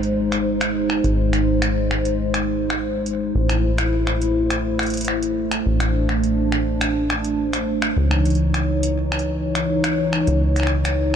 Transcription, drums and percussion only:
0.03 closed hi-hat medium
0.32 finger snap soft
0.32 closed hi-hat medium
0.61 finger snap medium
0.61 closed hi-hat medium
0.90 finger snap soft
1.04 closed hi-hat soft
1.33 finger snap soft
1.33 closed hi-hat medium
1.62 finger snap medium
1.62 closed hi-hat medium
1.91 finger snap soft
2.05 closed hi-hat soft
2.34 finger snap soft
2.34 closed hi-hat medium
2.70 finger snap medium
3.06 closed hi-hat soft
3.50 finger snap soft
3.50 closed hi-hat medium
3.78 finger snap medium
3.78 closed hi-hat medium
4.07 finger snap soft
4.22 closed hi-hat soft
4.50 finger snap soft
4.50 closed hi-hat medium
4.79 finger snap medium
4.79 closed hi-hat soft
4.83 closed hi-hat soft
4.86 closed hi-hat soft
4.90 closed hi-hat medium
4.94 closed hi-hat medium
4.97 closed hi-hat medium
5.01 closed hi-hat medium
5.05 finger snap soft
5.05 closed hi-hat medium
5.23 closed hi-hat soft
5.51 finger snap soft
5.51 closed hi-hat medium
5.80 finger snap medium
5.80 closed hi-hat medium
6.09 finger snap soft
6.23 closed hi-hat soft
6.52 finger snap soft
6.81 finger snap medium
6.81 closed hi-hat medium
7.10 finger snap medium
7.24 closed hi-hat soft
7.53 finger snap soft
7.53 closed hi-hat medium
7.82 finger snap medium
8.11 finger snap soft
8.25 closed hi-hat soft
8.30 closed hi-hat soft
8.35 closed hi-hat soft
8.54 finger snap medium
8.54 closed hi-hat medium
8.83 closed hi-hat medium
9.12 finger snap medium
9.19 closed hi-hat soft
9.55 finger snap medium
9.55 closed hi-hat medium
9.84 finger snap medium
9.84 closed hi-hat medium
10.13 finger snap medium
10.27 closed hi-hat soft
10.56 finger snap soft
10.56 closed hi-hat medium
10.60 finger snap soft
10.63 finger snap soft
10.67 finger snap soft
10.85 finger snap medium
10.85 closed hi-hat medium

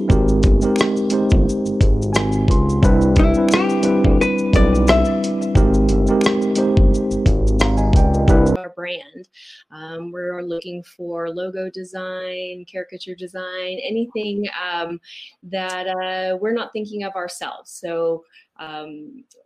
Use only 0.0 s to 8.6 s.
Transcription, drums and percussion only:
0.10 kick loud
0.10 shaker medium
0.28 shaker soft
0.43 kick medium
0.43 closed hi-hat medium
0.43 shaker soft
0.61 shaker soft
0.76 finger snap medium
0.76 shaker medium
0.81 cross-stick loud
0.97 shaker soft
1.10 closed hi-hat medium
1.10 shaker medium
1.30 kick medium
1.30 shaker soft
1.49 shaker medium
1.66 shaker soft
1.81 kick medium
1.81 closed hi-hat medium
1.81 shaker soft
2.02 shaker soft
2.14 finger snap medium
2.14 cross-stick loud
2.14 shaker medium
2.32 shaker soft
2.48 kick medium
2.48 closed hi-hat medium
2.48 shaker soft
2.69 shaker soft
2.83 kick loud
2.83 shaker medium
3.01 shaker soft
3.16 kick medium
3.16 closed hi-hat medium
3.16 shaker soft
3.34 shaker soft
3.49 finger snap medium
3.49 shaker medium
3.54 cross-stick loud
3.69 shaker soft
3.83 closed hi-hat medium
3.83 shaker medium
4.04 kick medium
4.22 shaker medium
4.38 shaker soft
4.53 kick loud
4.53 closed hi-hat medium
4.53 shaker soft
4.75 shaker soft
4.87 finger snap medium
4.87 cross-stick loud
4.87 shaker medium
5.05 shaker soft
5.24 closed hi-hat medium
5.24 shaker soft
5.42 shaker soft
5.55 kick loud
5.55 shaker medium
5.74 shaker medium
5.89 closed hi-hat medium
5.89 shaker soft
6.07 shaker soft
6.21 finger snap medium
6.21 shaker medium
6.26 cross-stick loud
6.42 shaker soft
6.55 closed hi-hat medium
6.55 shaker medium
6.77 kick medium
6.94 shaker medium
7.11 shaker soft
7.26 kick loud
7.26 closed hi-hat medium
7.26 shaker soft
7.47 shaker medium
7.59 finger snap medium
7.59 cross-stick loud
7.59 shaker medium
7.77 shaker soft
7.93 kick loud
7.93 closed hi-hat medium
7.93 shaker soft
8.14 shaker soft
8.28 kick loud
8.28 shaker medium
8.46 shaker soft

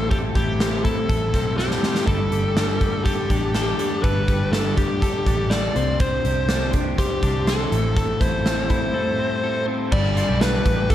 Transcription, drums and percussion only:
0.11 kick loud
0.11 closed hi-hat medium
0.35 kick medium
0.35 closed hi-hat medium
0.60 snare loud
0.60 closed hi-hat medium
0.85 kick medium
0.85 closed hi-hat medium
1.09 kick medium
1.09 closed hi-hat medium
1.34 kick medium
1.34 snare soft
1.34 closed hi-hat medium
1.59 snare soft
1.71 snare soft
1.83 snare medium
1.95 snare medium
2.07 kick loud
2.07 closed hi-hat medium
2.32 closed hi-hat medium
2.57 snare loud
2.57 closed hi-hat medium
2.81 kick medium
2.81 closed hi-hat medium
3.06 kick medium
3.06 closed hi-hat medium
3.30 kick medium
3.30 closed hi-hat medium
3.54 snare medium
3.54 closed hi-hat medium
3.79 closed hi-hat medium
4.04 kick medium
4.04 closed hi-hat medium
4.28 kick medium
4.28 closed hi-hat medium
4.53 snare loud
4.53 closed hi-hat medium
4.77 kick medium
4.77 closed hi-hat medium
5.02 kick medium
5.02 closed hi-hat medium
5.26 kick medium
5.26 closed hi-hat medium
5.51 snare medium
5.51 closed hi-hat medium
5.76 closed hi-hat medium
6.00 kick loud
6.00 closed hi-hat medium
6.25 closed hi-hat medium
6.49 snare loud
6.49 closed hi-hat medium
6.73 kick medium
6.73 closed hi-hat medium
6.98 kick medium
6.98 closed hi-hat medium
7.23 kick medium
7.23 closed hi-hat medium
7.47 snare medium
7.47 closed hi-hat medium
7.72 closed hi-hat medium
7.97 kick loud
7.97 closed hi-hat medium
8.21 kick medium
8.21 closed hi-hat medium
8.46 snare loud
8.46 closed hi-hat medium
8.70 kick medium
8.70 closed hi-hat medium
9.92 kick loud
9.92 crash medium
10.17 closed hi-hat medium
10.41 snare loud
10.41 closed hi-hat medium
10.66 kick medium
10.66 closed hi-hat medium
10.90 kick medium
10.90 closed hi-hat medium

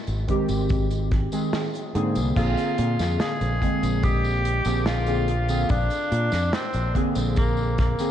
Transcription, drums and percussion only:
0.07 closed hi-hat medium
0.07 tambourine soft
0.28 kick medium
0.28 closed hi-hat medium
0.48 closed hi-hat medium
0.48 tambourine medium
0.69 kick loud
0.69 closed hi-hat medium
0.69 tambourine soft
0.90 closed hi-hat soft
0.90 tambourine soft
1.11 kick loud
1.11 snare soft
1.11 closed hi-hat medium
1.32 closed hi-hat medium
1.32 tambourine medium
1.53 snare loud
1.53 closed hi-hat medium
1.53 tambourine medium
1.74 closed hi-hat medium
1.74 tambourine soft
1.95 closed hi-hat medium
2.15 closed hi-hat medium
2.15 tambourine medium
2.36 kick loud
2.36 closed hi-hat loud
2.36 crash medium
2.36 tambourine soft
2.57 closed hi-hat medium
2.57 tambourine soft
2.78 closed hi-hat medium
2.99 snare soft
2.99 closed hi-hat medium
2.99 tambourine medium
3.20 snare loud
3.20 closed hi-hat medium
3.20 tambourine soft
3.41 closed hi-hat soft
3.41 tambourine soft
3.62 kick medium
3.62 closed hi-hat medium
3.83 closed hi-hat medium
3.83 tambourine medium
4.03 kick loud
4.03 closed hi-hat medium
4.03 tambourine soft
4.24 tambourine soft
4.45 closed hi-hat medium
4.65 closed hi-hat medium
4.65 tambourine medium
4.86 snare loud
4.86 closed hi-hat medium
4.86 tambourine medium
5.07 closed hi-hat medium
5.07 tambourine soft
5.28 closed hi-hat medium
5.49 closed hi-hat medium
5.49 tambourine medium
5.70 kick loud
5.70 closed hi-hat medium
5.70 tambourine soft
5.90 closed hi-hat soft
5.90 tambourine soft
6.12 closed hi-hat loud
6.32 snare soft
6.32 closed hi-hat medium
6.32 tambourine medium
6.53 snare loud
6.53 closed hi-hat medium
6.53 tambourine soft
6.73 closed hi-hat medium
6.73 tambourine soft
6.95 kick medium
6.95 closed hi-hat medium
7.15 closed hi-hat medium
7.15 tambourine medium
7.36 kick loud
7.36 closed hi-hat medium
7.36 tambourine soft
7.57 tambourine soft
7.78 kick loud
7.78 snare soft
7.78 closed hi-hat medium
7.99 closed hi-hat medium
7.99 tambourine medium

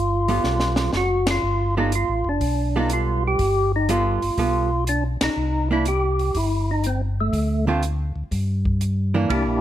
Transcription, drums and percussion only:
0.28 open hi-hat soft
0.44 snare soft
0.60 snare medium
0.76 snare medium
0.93 snare medium
1.27 snare medium
1.27 ride medium
1.92 closed hi-hat soft
2.41 kick soft
2.41 open hi-hat soft
2.90 closed hi-hat medium
3.39 kick soft
3.39 open hi-hat soft
3.89 closed hi-hat medium
4.22 open hi-hat soft
4.38 kick soft
4.38 open hi-hat soft
4.87 closed hi-hat medium
5.21 snare medium
5.21 ride medium
5.85 closed hi-hat medium
6.19 open hi-hat soft
6.35 kick soft
6.35 open hi-hat soft
6.84 closed hi-hat soft
7.33 kick soft
7.33 open hi-hat soft
7.83 closed hi-hat medium
8.32 kick soft
8.32 open hi-hat soft
8.65 kick soft
8.81 closed hi-hat soft
9.30 kick soft
9.30 ride medium

